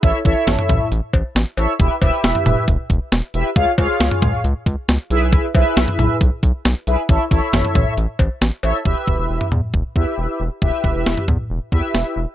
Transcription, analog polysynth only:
X:1
M:4/4
L:1/8
Q:1/4=136
K:Edor
V:1 name="Analog polysynth"
[EAce] [EAce]3 z3 [EAce] | [EGBe] [EGBe]3 z3 [EGBe] | [^E^Gc^e] [EGce]3 z3 [=EGB=e]- | [E^GBe] [EGBe]3 z3 [EGBe] |
[EAce] [EAce]3 z3 [EAce] | [EGBe]3 z2 [EGBe]2 z | [EGBe]3 z2 [EGBe]2 z |]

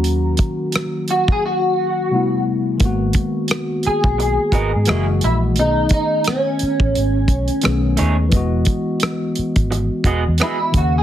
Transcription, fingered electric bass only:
X:1
M:4/4
L:1/16
Q:"Swing 16ths" 1/4=87
K:G#m
V:1 name="Fingered electric bass" clef=bass
D,,2 z12 z2 | G,,,2 z4 z B,,,2 z G,,, G,, F,,,2 A,,,2 | B,,,2 z4 z =A,,, G,,,2 B,,, z B,,,2 D,,2 | E,,,2 z4 z G,,,2 z E,,, E,, z2 D,,2 |]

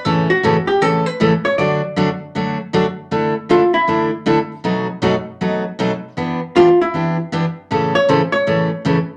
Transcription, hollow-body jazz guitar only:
X:1
M:4/4
L:1/8
Q:"Swing" 1/4=157
K:D
V:1 name="Hollow-body jazz guitar"
A F2 G A B2 c | d6- d z | z2 =F E2 z3 | z8 |
z2 =F E2 z3 | z c =c ^c3 z2 |]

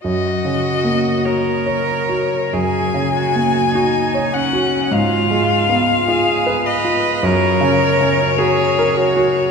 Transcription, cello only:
X:1
M:4/4
L:1/8
Q:1/4=51
K:F#
V:1 name="Cello"
F2 A2 G F D C | =F2 _A _c ^A2 G ^F |]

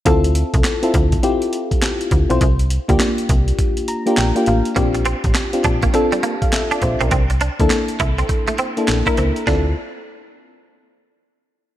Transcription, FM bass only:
X:1
M:4/4
L:1/16
Q:"Swing 16ths" 1/4=102
K:Dm
V:1 name="FM bass" clef=bass
D,,3 C,, z2 D,,2 z6 D,, =B,,, | C,,3 D,, z2 C,,2 z4 B,,, z A,,, z | B,,,3 A,,, z2 B,,,2 z6 B,,, =B,,, | C,,3 D,, z2 C,,2 z4 B,,, z ^C,, z |
D,,2 z12 z2 |]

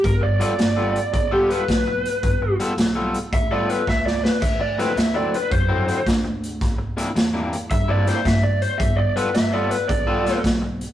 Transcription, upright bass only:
X:1
M:4/4
L:1/8
Q:"Swing" 1/4=110
K:Gmix
V:1 name="Upright bass" clef=bass
G,,,2 G,,,2 B,,,2 B,,,2 | G,,,2 B,,,2 D,,2 ^C,,2 | D,,2 D,,2 ^F,,2 D,,2 | C,,2 E,,2 G,,2 G,,2 |
G,,,2 G,,,2 B,,,2 B,,,2 |]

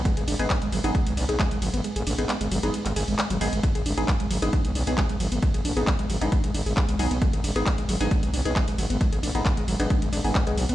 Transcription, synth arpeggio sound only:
X:1
M:4/4
L:1/16
Q:1/4=134
K:none
V:1 name="Synth arpeggio sound" clef=bass
^G, ^G D B, G, G, ^F, D G, G, D G G, G, F, B, | ^G, ^G D B, G, G, ^F, D G, G, G G, G, F, B, G, | ^G, ^G D B, G, G, ^F, D G, G, D G G, G, F, B, | ^G, ^G D B, G, G, ^F, D G, G, D G G, G, F, B, |
^G, ^G D B, G, G, ^F, D G, G, D G G, G, F, B, | ^G, ^G D B, G, G, ^F, D G, G, D G G, G, F, B, |]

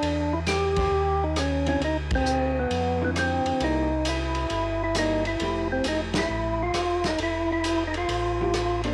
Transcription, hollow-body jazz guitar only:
X:1
M:4/4
L:1/8
Q:"Swing" 1/4=134
K:F
V:1 name="Hollow-body jazz guitar"
z3 [_E,_DGc] z3 [=D,F,C=E] | z4 z [D,F,CE]3 | [G,B,E] z4 z [G,B,E] z | [F,A,EG]4- [F,A,EG] z3 |
z4 z [F,A,EG] z [B,DAc] |]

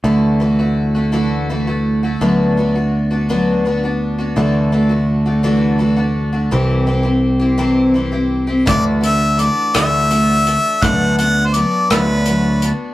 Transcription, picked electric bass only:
X:1
M:6/8
L:1/8
Q:3/8=56
K:Dmix
V:1 name="Picked electric bass" clef=bass
D,,6 | D,,6 | D,,6 | C,,6 |
D,,3 D,,3 | D,,3 D,,3 |]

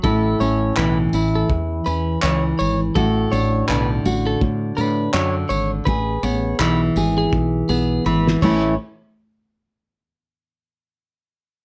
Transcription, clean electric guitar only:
X:1
M:4/4
L:1/16
Q:"Swing 16ths" 1/4=82
K:A
V:1 name="Clean electric guitar"
A2 c2 B z2 A z2 B2 c z c z | A2 c2 B z2 A z2 B2 c z c z | B2 c2 B z2 G z2 G2 B z c2 | z16 |]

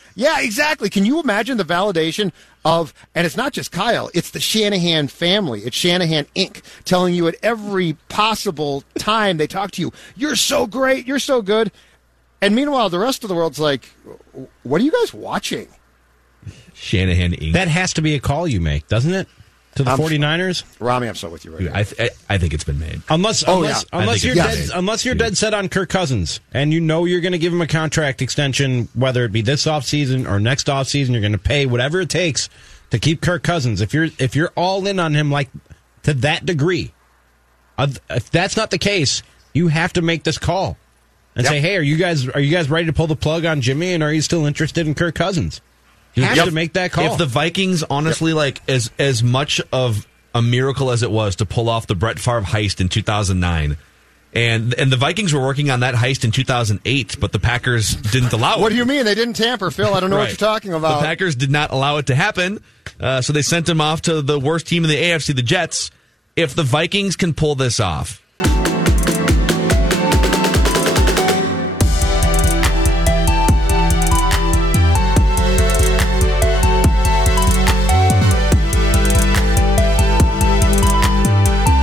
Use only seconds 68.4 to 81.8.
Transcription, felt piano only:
X:1
M:4/4
L:1/8
Q:"Swing 16ths" 1/4=143
K:G
V:1 name="Felt piano"
[E,A,CDF]3 [E,A,CDA] z [E,A,CDF]3 | [E,A,CDF]3 [E,A,CDF]3 z2 | z8 | z8 |
z8 | z8 | z8 | z8 |]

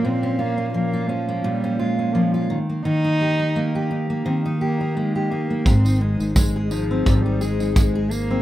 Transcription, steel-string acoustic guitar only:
X:1
M:4/4
L:1/16
Q:"Swing 16ths" 1/4=86
K:Ab
V:1 name="Steel-string acoustic guitar"
[B,,B,] D F D F, F D B, B,, D F D F, F E, B, | E, E G E B, G E B, E, E G E B, G E B, | A,, E A E A, A E C A,, E A E A, A E C |]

